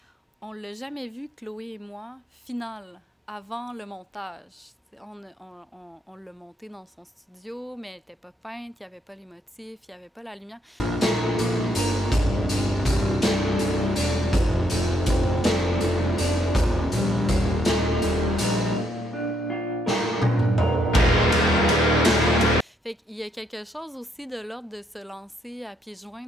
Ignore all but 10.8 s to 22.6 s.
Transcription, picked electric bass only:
10.80 10.96 A#1 medium
11.02 11.33 A#1 medium
11.39 11.70 A#1 medium
11.76 12.07 G1 medium
12.12 12.44 C1 medium
12.50 12.81 G1 medium
12.85 13.17 C1 medium
13.23 13.55 C1 medium
13.60 13.92 C1 medium
13.97 14.29 E1 medium
14.34 14.65 F1 medium
14.71 15.03 F1 medium
15.07 15.39 F1 medium
15.45 15.77 F1 medium
15.81 16.13 F1 medium
16.19 16.50 F1 medium
16.55 16.87 D#1 medium
16.93 17.24 A#1 medium
17.29 17.61 D#1 medium
17.67 17.98 D#1 medium
18.04 18.35 D#1 medium
18.41 18.72 A#1 medium
20.96 21.29 D#1 loud
21.33 21.66 D#1 medium
21.70 22.03 D#1 medium
22.06 22.39 D#1 medium
22.42 22.60 D#1 medium

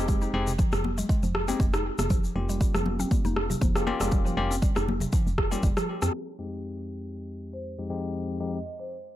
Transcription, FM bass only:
0.00 0.27 F1 medium
0.34 0.65 F1 loud
0.73 1.03 F1 loud
1.23 1.53 F1 medium
1.60 1.91 F1 medium
1.99 2.29 F1 medium
2.36 2.66 F1 loud
2.75 3.04 F1 medium
3.25 3.55 F1 medium
3.62 3.92 F1 medium
4.01 4.31 F1 medium
4.37 4.68 F1 loud
4.76 5.06 F1 loud
5.27 5.57 F1 medium
5.63 5.72 F1 loud
6.02 6.10 F2 medium

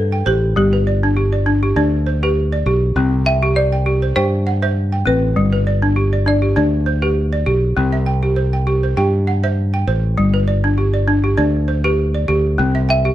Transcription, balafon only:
0.00 0.12 C5 medium
0.00 0.26 E5 medium
0.00 0.12 F#5 medium
0.12 0.56 G5 medium
0.26 0.56 C5 medium
0.56 0.86 G3 medium
0.73 1.16 B4 medium
0.87 1.31 D5 medium
1.03 1.33 D4 medium
1.17 1.62 G4 medium
1.33 1.75 D5 medium
1.46 1.75 D4 medium
1.63 2.06 G4 medium
1.76 2.06 D4 medium
1.76 2.23 D5 medium
2.06 2.53 C5 medium
2.23 2.53 G4 medium
2.23 2.67 B4 medium
2.52 2.96 D5 medium
2.66 2.96 G4 medium
2.96 3.26 C4 medium
3.26 3.71 G5 medium
3.43 3.73 G4 medium
3.56 4.01 C5 medium
3.73 4.15 G5 medium
3.86 4.15 G4 medium
4.02 4.46 C5 medium
4.16 4.46 G4 medium
4.16 4.63 G5 medium
4.47 4.93 F#5 medium
4.62 4.93 C5 medium
4.62 5.06 E5 medium
4.92 5.36 G5 medium
5.06 5.36 C4 medium
5.36 5.66 G3 medium
5.53 5.97 B4 medium
5.67 6.12 D5 medium
5.82 6.13 D4 medium
5.96 6.41 G4 medium
6.13 6.55 D5 medium
6.26 6.55 D4 medium
6.42 6.86 G4 medium
6.56 6.87 D4 medium
6.56 7.03 D5 medium
6.86 7.33 C5 medium
7.02 7.33 G4 medium
7.02 7.47 B4 medium
7.33 7.77 D5 medium
7.46 7.77 G4 medium
7.77 8.07 C4 medium
7.93 8.37 E5 medium
8.06 8.52 G5 medium
8.23 8.53 G4 medium
8.36 8.82 C5 medium
8.53 8.96 G5 medium
8.67 8.96 G4 medium
8.83 9.27 C5 medium
8.97 9.27 G4 medium
8.97 9.44 G5 medium
9.27 9.74 F#5 medium
9.44 9.74 C5 medium
9.44 9.88 E5 medium
9.74 10.18 G5 medium
9.88 10.18 C5 medium
10.18 10.48 G3 medium
10.34 10.78 B4 medium
10.48 10.92 D5 medium
10.64 10.94 D4 medium
10.78 11.23 G4 medium
10.94 11.36 D5 medium
11.08 11.36 D4 medium
11.24 11.68 G4 medium
11.37 11.68 D4 medium
11.37 11.84 D5 medium
11.68 12.15 C5 medium
11.84 12.15 G4 medium
11.84 12.29 B4 medium
12.14 12.59 D5 medium
12.28 12.59 G4 medium
12.58 12.89 C4 medium
12.75 13.15 E5 medium
12.89 13.15 G5 medium
13.05 13.15 G4 medium

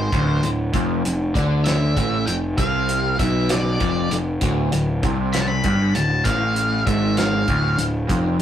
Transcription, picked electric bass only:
0.12 0.41 D1 medium
0.43 0.72 D1 medium
0.74 1.02 F1 medium
1.05 1.33 F1 medium
1.35 1.93 D2 medium
1.97 2.25 A1 medium
2.27 2.56 F1 medium
2.58 3.15 C2 medium
3.19 3.76 B1 medium
3.81 4.09 F1 medium
4.11 4.39 F1 medium
4.42 4.70 D1 medium
4.72 5.01 D1 medium
5.03 5.60 C2 medium
5.65 5.93 G1 medium
5.95 6.23 D1 medium
6.26 6.83 A1 medium
6.87 7.44 G#1 medium
7.48 7.77 D1 medium
7.78 8.07 D1 medium
8.09 8.38 F1 medium

